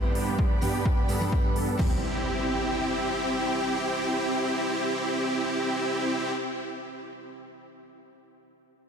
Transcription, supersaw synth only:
Already playing: B3 D4 G4
0.15 B3 D4 G4
0.39 B3 D4 G4
0.62 B3 D4 G4
0.85 B3 D4 B4
1.09 B3 D4 A4
1.44 B3 D4 B4
1.56 B3 D4 A4
1.79 C4 E4 G4

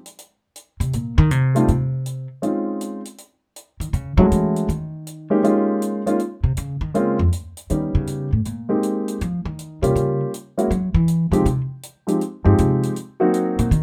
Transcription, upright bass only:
0.80 C3
0.94 A#2
1.18 D#3
1.31 C3
1.69 C3
3.80 D#3
3.93 C#3
4.18 F#3
4.32 E3
4.69 D#3
6.44 C3
6.58 C#3
6.81 D#3
6.95 C#3
7.19 F2
7.71 D#3
7.95 C#3
8.33 A2
8.46 A#2
9.22 F3
9.45 D#3
9.83 C3
9.96 C#3
10.71 F#3
10.94 E3
11.32 C#3
11.46 C3
12.46 G2
12.59 C3
13.59 A#2
13.71 D#3

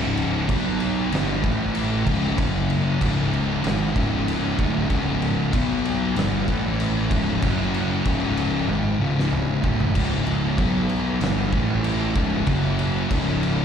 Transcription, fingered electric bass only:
Already playing: C#1
0.49 B1
1.11 G1
1.44 A1
2.06 C#1
2.38 F#1
3.01 C#1
3.64 G#1
3.96 C#1
4.59 D1
4.90 C#1
5.53 B1
6.16 G1
6.48 A1
7.11 C#1
7.43 F#1
8.06 C#1
8.69 G#1
9.00 C#1
9.64 D1
9.95 C#1
10.58 B1
11.19 G1
11.53 A1
12.15 C#1
12.47 F#1
13.10 C#1

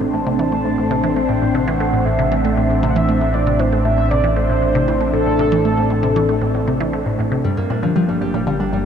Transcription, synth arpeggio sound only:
0.01 A2
0.14 A2
0.27 C3
0.39 E3
0.52 A3
0.65 A2
0.78 A2
0.91 C3
1.04 E3
1.16 A3
1.29 A2
1.42 A2
1.55 C3
1.68 E3
1.80 A3
1.93 A2
2.06 A2
2.19 C3
2.32 E3
2.45 A3
2.57 A2
2.70 A2
2.83 C3
2.96 E3
3.09 A3
3.21 A2
3.34 A2
3.47 C3
3.59 E3
3.72 A3
3.85 A2
3.98 A2
4.11 C3
4.24 E3
4.36 A3
4.49 A2
4.62 A2
4.75 C3
4.88 E3
5.01 A3
5.14 A2
5.26 A2
5.39 C3
5.52 E3
5.65 A3
5.78 A2
5.90 A2
6.03 C3
6.16 E3
6.29 A3
6.42 A2
6.55 A2
6.68 C3
6.81 E3
6.93 A3
7.06 A2
7.19 A2
7.32 C3
7.44 G2
7.57 G2
7.70 A#2
7.83 D3
7.96 G3
8.09 G2
8.21 G2
8.34 A#2
8.47 D3
8.60 G3
8.73 G2

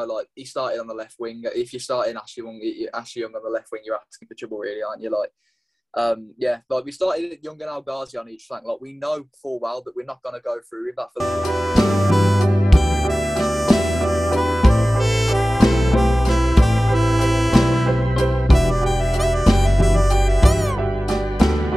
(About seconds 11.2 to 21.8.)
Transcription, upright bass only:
Already playing: E2
11.75 G2
12.72 D2
13.69 E2
14.64 A1
15.60 B1
16.57 A1
17.53 B1
18.50 E1
19.46 F#1
20.43 G1
21.40 D2

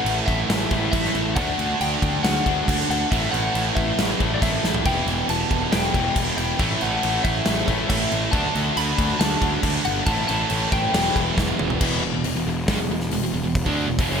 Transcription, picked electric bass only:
0.05 A1
0.28 A1
0.49 A1
0.71 A1
0.93 A1
1.14 A1
1.37 D2
1.58 D2
1.81 D2
2.02 D2
2.24 D2
2.46 D2
2.68 D2
2.89 D2
3.12 A1
3.33 A1
3.55 A1
3.76 A1
3.98 A1
4.20 A1
4.42 A1
4.63 A1
4.86 E1
5.06 E1
5.29 E1
5.51 E1
5.73 E1
5.94 E1
6.16 E1
6.37 E1
6.60 A1
6.82 A1
7.03 A1
7.24 A1
7.48 A1
7.68 A1
7.90 A1
8.12 A1
8.33 D2
8.55 D2
8.77 D2
8.99 D2
9.20 D2
9.42 D2
9.63 D2
9.86 G1
10.07 A1
10.29 A1
10.51 A1
10.73 A1
10.94 E1
11.16 E1
11.37 E1
11.60 E1
11.81 E1
12.04 E1
12.15 E1
12.25 E1
12.36 E1
12.46 E1
12.69 G1
12.78 E1
12.89 E1
13.11 E1
13.21 E1
13.34 E1
13.44 E1
13.66 D2
13.87 E1
13.99 E1
14.10 F#1

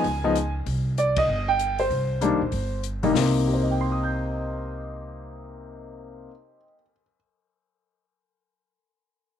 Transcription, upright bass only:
0.04 C#2
0.66 C2
1.28 G1
1.90 C2
2.31 D2
2.42 A#1
2.52 G1
3.14 C2

